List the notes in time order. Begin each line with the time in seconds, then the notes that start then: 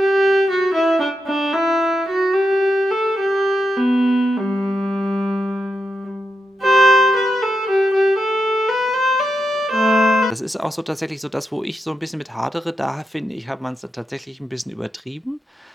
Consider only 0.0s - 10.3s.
0.00 G4
0.50 F#4
0.74 E4
1.00 D4
1.27 D4
1.53 E4
2.08 F#4
2.33 G4
2.90 A4
3.20 G4
3.78 B3
4.37 G3
6.62 G4 C5
7.16 B4
7.42 A4
7.69 G4
7.94 G4
8.18 A4
8.68 B4
8.93 C5
9.20 D5
9.71 A3 C5
10.22 B4